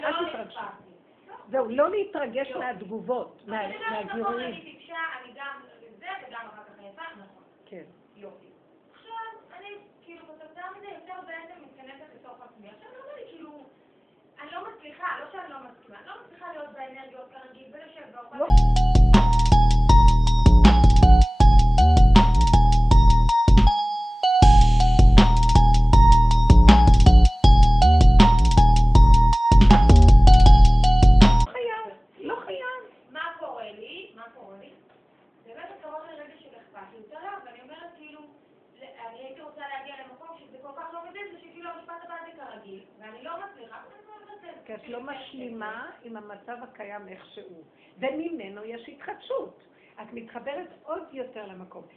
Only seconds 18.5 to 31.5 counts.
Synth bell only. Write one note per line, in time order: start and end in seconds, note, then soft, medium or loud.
18.50 18.74 G#5 medium
18.76 19.12 F#5 medium
19.14 19.49 A#5 medium
19.52 19.66 G#5 medium
19.89 20.25 A#5 loud
20.27 20.63 A#5 medium
20.65 21.00 G#5 medium
21.03 21.17 F#5 medium
21.40 21.76 G#5 medium
21.78 22.14 F#5 medium
22.16 22.51 A#5 medium
22.54 22.68 G#5 medium
22.91 23.27 A#5 loud
23.29 23.64 A#5 medium
23.67 24.20 G#5 medium
24.23 24.38 F#5 medium
24.42 24.78 G#5 loud
24.80 25.15 F#5 medium
25.18 25.53 A#5 medium
25.55 25.70 G#5 medium
25.93 26.29 A#5 loud
26.31 26.66 A#5 medium
26.68 27.04 G#5 medium
27.06 27.21 F#5 medium
27.44 27.79 G#5 loud
27.82 28.17 F#5 medium
28.19 28.55 A#5 medium
28.57 28.72 G#5 medium
28.95 29.31 A#5 loud
29.33 29.68 A#5 medium
29.71 30.24 G#5 medium
30.27 30.42 F#5 medium
30.46 30.81 G#5 loud
30.84 31.19 F#5 medium
31.21 31.46 A#5 medium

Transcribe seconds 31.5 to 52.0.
חייב, לא חייב. מה קורה לי? מה קורה לי? באמת הקרוב לרגע של אכפתיות עליו, ואני אומרת כאילו, אני הייתי רוצה להגיע למקום שזה כל כך לא מבין, זה שכאילו המשפט הבא זה כרגיל, ואני לא מצליחה, כי את לא משלימה עם המצב הקיים איכשהו, וממנו יש התחדשות. את מתחברת עוד יותר למקום.